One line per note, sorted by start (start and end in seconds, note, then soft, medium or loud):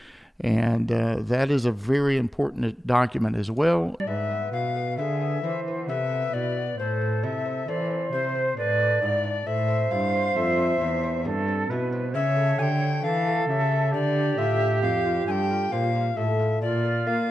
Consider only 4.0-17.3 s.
4.07 4.52 G#2 medium
4.07 4.49 G#2 medium
4.07 4.96 B4 medium
4.07 4.52 E5 medium
4.30 4.66 B3 soft
4.52 5.00 B2 medium
4.52 4.94 B2 soft
4.52 4.89 E4 soft
4.52 4.97 F5 medium
4.76 5.12 B3 soft
4.98 5.43 D3 medium
4.98 5.40 D3 medium
4.98 5.42 G#4 medium
4.98 5.35 B4 medium
4.98 5.60 E5 medium
5.21 5.57 B3 soft
5.43 5.90 E3 medium
5.43 5.85 E3 medium
5.43 5.80 E4 soft
5.43 5.90 C5 medium
5.68 6.03 B3 soft
5.88 6.33 C3 medium
5.88 6.30 C3 medium
5.88 6.12 A3 soft
5.88 6.78 B4 medium
5.88 6.35 E5 medium
6.12 6.48 B3 soft
6.33 6.77 B2 medium
6.33 6.75 B2 medium
6.33 6.70 E4 soft
6.33 6.78 D5 medium
6.57 6.79 B3 soft
6.78 7.25 A2 medium
6.78 7.20 A2 medium
6.78 7.67 A4 medium
6.78 7.25 C5 medium
7.01 7.37 C4 medium
7.23 7.64 C3 medium
7.23 7.68 C3 medium
7.23 7.59 E4 medium
7.23 7.70 E5 medium
7.45 7.81 C4 soft
7.67 8.09 E3 medium
7.67 8.12 E3 medium
7.67 8.04 A4 medium
7.67 8.55 C5 medium
7.67 8.12 D5 medium
7.91 8.26 C4 medium
8.13 8.53 C3 medium
8.13 8.57 C3 medium
8.13 8.48 E4 soft
8.13 8.56 C5 medium
8.35 8.57 C4 soft
8.57 8.98 A2 medium
8.57 9.01 A2 medium
8.57 9.01 B4 loud
8.57 9.18 D5 loud
8.80 9.15 D4 soft
9.02 9.45 G#2 medium
9.02 9.42 G#2 medium
9.02 9.37 E4 soft
9.02 9.48 D5 loud
9.24 9.46 D4 soft
9.46 9.90 A2 medium
9.46 9.87 A2 medium
9.46 11.21 C5 medium
9.46 9.92 E5 loud
9.68 10.04 C4 medium
9.91 10.32 G2 medium
9.91 10.35 G2 medium
9.91 10.27 E4 medium
9.91 10.38 F5 loud
10.14 10.49 C4 medium
10.36 10.80 F2 medium
10.36 10.77 F2 medium
10.36 10.72 A4 medium
10.36 11.26 E5 loud
10.58 10.94 C4 medium
10.80 11.27 E2 medium
10.80 11.22 E2 medium
10.80 11.17 E4 soft
11.04 11.39 C4 soft
11.25 11.66 G2 medium
11.25 11.69 G2 medium
11.25 11.48 B3 soft
11.25 11.71 A4 medium
11.48 11.84 C4 medium
11.70 12.16 B2 medium
11.70 12.11 B2 medium
11.70 12.06 E4 medium
11.70 12.15 B4 medium
11.93 12.15 C4 medium
12.14 12.55 C#3 medium
12.14 12.58 C#3 medium
12.14 13.03 C#5 medium
12.14 12.60 E5 loud
12.36 12.72 A3 medium
12.59 13.03 D3 medium
12.59 13.00 D3 medium
12.59 12.95 G4 medium
12.59 13.05 G5 loud
12.59 12.63 G#5 loud
12.82 13.18 A3 soft
13.03 13.48 E3 medium
13.03 13.45 E3 medium
13.03 13.93 A4 medium
13.03 13.40 A4 medium
13.03 13.48 F5 loud
13.28 13.63 A3 medium
13.48 13.95 C#3 medium
13.48 13.90 C#3 medium
13.48 13.85 G4 medium
13.48 13.92 E5 medium
13.72 13.94 A3 medium
13.92 14.37 D3 medium
13.92 14.34 D3 medium
13.92 16.34 G4 loud
13.92 14.40 D5 loud
14.16 14.38 D4 medium
14.37 14.84 A2 medium
14.37 14.79 A2 medium
14.37 14.74 F4 medium
14.37 14.82 E5 loud
14.61 14.83 D4 soft
14.82 15.26 F2 medium
14.82 15.24 F2 medium
14.82 15.26 F5 loud
15.05 15.41 F4 medium
15.27 15.71 G2 medium
15.27 15.69 G2 medium
15.27 15.64 A4 medium
15.27 15.32 G#5 medium
15.31 15.74 G5 loud
15.51 15.87 F4 medium
15.72 16.17 A#2 medium
15.72 16.14 A#2 medium
15.72 16.09 C5 medium
15.72 16.18 F5 loud
15.95 16.31 F4 medium
16.17 16.59 A2 medium
16.17 16.62 A2 medium
16.17 16.53 A4 medium
16.17 16.61 E5 loud
16.39 16.62 F4 medium
16.62 17.04 A#2 medium
16.62 17.07 A#2 medium
16.62 17.30 F4 medium
16.62 17.08 D5 loud
16.85 17.06 A#3 medium
17.07 17.29 A#3 medium
17.07 17.30 A#3 medium
17.07 17.30 F4 medium
17.07 17.30 F5 loud